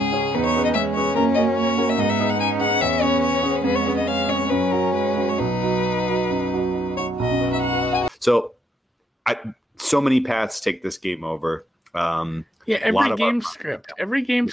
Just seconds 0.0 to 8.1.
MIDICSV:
0, 0, Header, 1, 5, 480
1, 0, Start_track
1, 0, Key_signature, 5, "major"
1, 0, Tempo, 414938
1, 389, Time_signature, 4, 2, 24, 8
1, 4706, Tempo, 432900
1, 5666, Tempo, 452148
1, 8066, Tempo, 426743
1, 9061, End_track
2, 0, Start_track
2, 0, Title_t, "Violin"
2, 0, Program_c, 0, 40
2, 0, Note_on_c, 0, 68, 73
2, 397, Note_on_c, 0, 71, 83
2, 414, Note_off_c, 0, 68, 0
2, 513, Note_off_c, 0, 71, 0
2, 531, Note_on_c, 0, 73, 74
2, 740, Note_off_c, 0, 73, 0
2, 747, Note_on_c, 0, 75, 66
2, 795, Note_off_c, 0, 75, 0
2, 854, Note_on_c, 0, 76, 81
2, 946, Note_off_c, 0, 76, 0
2, 1092, Note_on_c, 0, 73, 73
2, 1329, Note_off_c, 0, 73, 0
2, 1336, Note_on_c, 0, 70, 76
2, 1428, Note_off_c, 0, 70, 0
2, 1555, Note_on_c, 0, 75, 74
2, 1648, Note_off_c, 0, 75, 0
2, 1816, Note_on_c, 0, 73, 66
2, 2190, Note_on_c, 0, 76, 68
2, 2207, Note_off_c, 0, 73, 0
2, 2308, Note_on_c, 0, 75, 76
2, 2325, Note_off_c, 0, 76, 0
2, 2424, Note_on_c, 0, 76, 71
2, 2441, Note_off_c, 0, 75, 0
2, 2659, Note_on_c, 0, 78, 69
2, 2677, Note_off_c, 0, 76, 0
2, 2771, Note_off_c, 0, 78, 0
2, 2778, Note_on_c, 0, 80, 80
2, 2871, Note_off_c, 0, 80, 0
2, 3015, Note_on_c, 0, 78, 80
2, 3254, Note_on_c, 0, 76, 74
2, 3271, Note_off_c, 0, 78, 0
2, 3493, Note_on_c, 0, 73, 75
2, 3510, Note_off_c, 0, 76, 0
2, 3718, Note_off_c, 0, 73, 0
2, 3725, Note_on_c, 0, 73, 67
2, 4114, Note_on_c, 0, 71, 64
2, 4132, Note_off_c, 0, 73, 0
2, 4198, Note_off_c, 0, 71, 0
2, 4205, Note_on_c, 0, 71, 83
2, 4341, Note_on_c, 0, 73, 68
2, 4359, Note_off_c, 0, 71, 0
2, 4585, Note_off_c, 0, 73, 0
2, 4597, Note_on_c, 0, 75, 60
2, 4715, Note_on_c, 0, 77, 72
2, 4731, Note_off_c, 0, 75, 0
2, 4951, Note_on_c, 0, 73, 63
2, 4967, Note_off_c, 0, 77, 0
2, 5183, Note_on_c, 0, 71, 64
2, 5199, Note_off_c, 0, 73, 0
2, 5420, Note_on_c, 0, 70, 63
2, 5437, Note_off_c, 0, 71, 0
2, 5666, Note_off_c, 0, 70, 0
2, 5674, Note_on_c, 0, 71, 55
2, 6044, Note_on_c, 0, 73, 51
2, 6060, Note_off_c, 0, 71, 0
2, 6156, Note_on_c, 0, 71, 72
2, 6172, Note_off_c, 0, 73, 0
2, 7819, Note_off_c, 0, 71, 0
2, 7826, Note_on_c, 0, 73, 57
2, 7911, Note_off_c, 0, 73, 0
2, 8073, Note_on_c, 0, 75, 68
2, 8426, Note_off_c, 0, 75, 0
2, 8443, Note_on_c, 0, 76, 59
2, 8535, Note_off_c, 0, 76, 0
2, 8542, Note_on_c, 0, 78, 70
2, 8897, Note_off_c, 0, 78, 0
2, 8910, Note_on_c, 0, 80, 63
2, 8958, Note_off_c, 0, 80, 0
2, 9024, Note_on_c, 0, 78, 73
2, 9061, Note_off_c, 0, 78, 0
2, 9061, End_track
3, 0, Start_track
3, 0, Title_t, "Grand piano"
3, 0, Program_c, 1, 0
3, 0, Control_c, 1, 64, 127
3, 0, Note_on_c, 1, 37, 54
3, 0, Note_on_c, 1, 44, 47
3, 0, Note_on_c, 1, 61, 42
3, 0, Note_on_c, 1, 68, 42
3, 0, Note_on_c, 1, 73, 47
3, 145, Note_off_c, 1, 61, 0
3, 145, Note_on_c, 1, 61, 42
3, 155, Note_off_c, 1, 68, 0
3, 155, Note_on_c, 1, 68, 41
3, 159, Note_off_c, 1, 73, 0
3, 159, Note_on_c, 1, 73, 44
3, 363, Note_off_c, 1, 61, 0
3, 369, Note_off_c, 1, 68, 0
3, 371, Note_off_c, 1, 73, 0
3, 407, Note_on_c, 1, 40, 52
3, 409, Control_c, 1, 64, 0
3, 413, Note_off_c, 1, 44, 0
3, 421, Note_off_c, 1, 37, 0
3, 560, Control_c, 1, 64, 127
3, 630, Note_off_c, 1, 40, 0
3, 651, Note_on_c, 1, 61, 39
3, 658, Note_on_c, 1, 68, 43
3, 658, Note_on_c, 1, 71, 45
3, 1070, Note_off_c, 1, 61, 0
3, 1073, Note_off_c, 1, 68, 0
3, 1073, Note_off_c, 1, 71, 0
3, 1110, Note_on_c, 1, 61, 39
3, 1118, Note_on_c, 1, 68, 43
3, 1122, Note_on_c, 1, 71, 44
3, 1323, Note_off_c, 1, 61, 0
3, 1327, Note_off_c, 1, 68, 0
3, 1329, Note_off_c, 1, 71, 0
3, 1349, Note_on_c, 1, 42, 58
3, 1366, Control_c, 1, 64, 0
3, 1576, Control_c, 1, 64, 127
3, 1578, Note_off_c, 1, 42, 0
3, 1584, Note_on_c, 1, 61, 43
3, 1584, Note_on_c, 1, 66, 41
3, 1589, Note_on_c, 1, 70, 44
3, 2015, Note_off_c, 1, 61, 0
3, 2015, Note_off_c, 1, 66, 0
3, 2018, Note_off_c, 1, 70, 0
3, 2048, Note_on_c, 1, 61, 38
3, 2055, Note_on_c, 1, 66, 46
3, 2060, Note_on_c, 1, 70, 49
3, 2269, Note_off_c, 1, 61, 0
3, 2273, Note_off_c, 1, 66, 0
3, 2276, Note_off_c, 1, 70, 0
3, 2290, Note_on_c, 1, 44, 57
3, 2321, Control_c, 1, 64, 0
3, 2480, Control_c, 1, 64, 127
3, 2526, Note_off_c, 1, 44, 0
3, 2540, Note_on_c, 1, 59, 43
3, 2543, Note_on_c, 1, 63, 47
3, 2548, Note_on_c, 1, 68, 48
3, 2968, Note_off_c, 1, 59, 0
3, 2969, Note_off_c, 1, 63, 0
3, 2972, Note_off_c, 1, 68, 0
3, 3003, Note_on_c, 1, 59, 39
3, 3009, Note_on_c, 1, 63, 36
3, 3019, Note_on_c, 1, 68, 37
3, 3224, Note_off_c, 1, 59, 0
3, 3227, Note_off_c, 1, 63, 0
3, 3232, Note_off_c, 1, 68, 0
3, 3255, Note_on_c, 1, 40, 53
3, 3273, Control_c, 1, 64, 0
3, 3464, Control_c, 1, 64, 127
3, 3487, Note_on_c, 1, 59, 36
3, 3488, Note_off_c, 1, 40, 0
3, 3500, Note_on_c, 1, 61, 41
3, 3502, Note_on_c, 1, 68, 41
3, 3925, Note_off_c, 1, 59, 0
3, 3932, Note_off_c, 1, 61, 0
3, 3933, Note_off_c, 1, 68, 0
3, 3964, Note_on_c, 1, 59, 40
3, 3967, Note_on_c, 1, 61, 40
3, 3970, Note_on_c, 1, 68, 44
3, 4186, Note_off_c, 1, 59, 0
3, 4188, Note_off_c, 1, 61, 0
3, 4190, Note_off_c, 1, 68, 0
3, 4212, Note_on_c, 1, 41, 49
3, 4237, Control_c, 1, 64, 0
3, 4442, Control_c, 1, 64, 127
3, 4451, Note_off_c, 1, 41, 0
3, 4467, Note_on_c, 1, 59, 41
3, 4473, Note_on_c, 1, 61, 36
3, 4482, Note_on_c, 1, 68, 40
3, 4903, Note_off_c, 1, 59, 0
3, 4906, Note_off_c, 1, 61, 0
3, 4911, Note_off_c, 1, 68, 0
3, 4942, Note_on_c, 1, 59, 33
3, 4943, Note_on_c, 1, 61, 35
3, 4952, Note_on_c, 1, 68, 36
3, 5157, Note_off_c, 1, 59, 0
3, 5158, Note_off_c, 1, 61, 0
3, 5163, Note_off_c, 1, 68, 0
3, 5195, Note_on_c, 1, 42, 49
3, 5203, Control_c, 1, 64, 0
3, 5417, Control_c, 1, 64, 127
3, 5422, Note_off_c, 1, 42, 0
3, 5429, Note_on_c, 1, 54, 35
3, 5437, Note_on_c, 1, 61, 35
3, 5438, Note_on_c, 1, 66, 39
3, 5868, Note_off_c, 1, 54, 0
3, 5871, Note_off_c, 1, 61, 0
3, 5872, Note_off_c, 1, 66, 0
3, 5906, Note_on_c, 1, 54, 36
3, 5914, Note_on_c, 1, 61, 31
3, 5920, Note_on_c, 1, 66, 36
3, 6126, Note_off_c, 1, 54, 0
3, 6130, Note_off_c, 1, 61, 0
3, 6134, Note_off_c, 1, 66, 0
3, 6161, Note_on_c, 1, 35, 47
3, 6171, Control_c, 1, 64, 0
3, 6345, Control_c, 1, 64, 127
3, 6393, Note_off_c, 1, 35, 0
3, 6396, Note_on_c, 1, 54, 34
3, 6400, Note_on_c, 1, 63, 35
3, 6406, Note_on_c, 1, 66, 38
3, 6840, Note_off_c, 1, 54, 0
3, 6842, Note_off_c, 1, 63, 0
3, 6846, Note_off_c, 1, 66, 0
3, 6889, Note_on_c, 1, 54, 29
3, 6894, Note_on_c, 1, 63, 29
3, 6896, Note_on_c, 1, 66, 34
3, 7104, Note_off_c, 1, 54, 0
3, 7107, Note_off_c, 1, 63, 0
3, 7108, Note_off_c, 1, 66, 0
3, 7120, Note_on_c, 1, 42, 41
3, 7352, Note_off_c, 1, 42, 0
3, 7364, Note_on_c, 1, 54, 34
3, 7369, Note_on_c, 1, 63, 32
3, 7370, Note_on_c, 1, 66, 35
3, 7791, Note_off_c, 1, 54, 0
3, 7793, Note_off_c, 1, 63, 0
3, 7793, Note_off_c, 1, 66, 0
3, 7830, Note_on_c, 1, 54, 33
3, 7835, Note_on_c, 1, 63, 30
3, 7844, Note_on_c, 1, 66, 37
3, 8042, Note_off_c, 1, 54, 0
3, 8045, Note_off_c, 1, 63, 0
3, 8050, Note_off_c, 1, 66, 0
3, 8065, Note_on_c, 1, 35, 53
3, 8089, Control_c, 1, 64, 0
3, 8196, Note_on_c, 1, 42, 40
3, 8301, Control_c, 1, 64, 127
3, 8306, Note_on_c, 1, 59, 43
3, 8386, Note_off_c, 1, 42, 0
3, 8419, Note_on_c, 1, 63, 45
3, 8500, Note_off_c, 1, 59, 0
3, 8542, Note_on_c, 1, 66, 44
3, 8616, Note_off_c, 1, 63, 0
3, 8669, Note_on_c, 1, 71, 41
3, 8737, Note_off_c, 1, 66, 0
3, 8773, Note_on_c, 1, 75, 43
3, 8860, Note_off_c, 1, 71, 0
3, 8892, Note_on_c, 1, 78, 52
3, 8972, Note_off_c, 1, 75, 0
3, 9008, Note_on_c, 1, 75, 50
3, 9061, Note_off_c, 1, 35, 0
3, 9061, Note_off_c, 1, 75, 0
3, 9061, Note_off_c, 1, 78, 0
3, 9061, End_track
4, 0, Start_track
4, 0, Title_t, "Violin"
4, 0, Program_c, 2, 40
4, 0, Note_on_c, 2, 61, 53
4, 265, Note_off_c, 2, 61, 0
4, 379, Note_on_c, 2, 63, 50
4, 865, Note_on_c, 2, 61, 57
4, 882, Note_off_c, 2, 63, 0
4, 2291, Note_off_c, 2, 61, 0
4, 2298, Note_on_c, 2, 63, 54
4, 3246, Note_on_c, 2, 61, 60
4, 3263, Note_off_c, 2, 63, 0
4, 4204, Note_on_c, 2, 59, 52
4, 4221, Note_off_c, 2, 61, 0
4, 4705, Note_on_c, 2, 61, 43
4, 4721, Note_off_c, 2, 59, 0
4, 5173, Note_off_c, 2, 61, 0
4, 5180, Note_on_c, 2, 61, 59
4, 6143, Note_on_c, 2, 63, 53
4, 6159, Note_off_c, 2, 61, 0
4, 7844, Note_off_c, 2, 63, 0
4, 8066, Note_on_c, 2, 66, 56
4, 9061, Note_off_c, 2, 66, 0
4, 9061, End_track
5, 0, Start_track
5, 0, Title_t, "Cello"
5, 0, Program_c, 3, 42
5, 0, Note_on_c, 3, 56, 52
5, 264, Note_off_c, 3, 56, 0
5, 377, Note_on_c, 3, 59, 52
5, 857, Note_on_c, 3, 56, 49
5, 874, Note_off_c, 3, 59, 0
5, 1322, Note_off_c, 3, 56, 0
5, 1329, Note_on_c, 3, 58, 54
5, 1804, Note_off_c, 3, 58, 0
5, 1826, Note_on_c, 3, 58, 51
5, 2314, Note_on_c, 3, 59, 51
5, 2332, Note_off_c, 3, 58, 0
5, 2760, Note_off_c, 3, 59, 0
5, 2767, Note_on_c, 3, 61, 49
5, 3250, Note_on_c, 3, 59, 48
5, 3267, Note_off_c, 3, 61, 0
5, 4201, Note_off_c, 3, 59, 0
5, 4208, Note_on_c, 3, 56, 51
5, 4693, Note_off_c, 3, 56, 0
5, 4713, Note_on_c, 3, 56, 44
5, 5177, Note_on_c, 3, 54, 48
5, 5194, Note_off_c, 3, 56, 0
5, 5660, Note_off_c, 3, 54, 0
5, 5667, Note_on_c, 3, 56, 48
5, 6152, Note_on_c, 3, 54, 45
5, 6168, Note_off_c, 3, 56, 0
5, 7849, Note_off_c, 3, 54, 0
5, 9022, Note_on_c, 3, 66, 63
5, 9061, Note_off_c, 3, 66, 0
5, 9061, End_track
0, 0, End_of_file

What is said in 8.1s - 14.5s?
So I, so many paths take this game over. Um, yeah, every game script, every game yeah.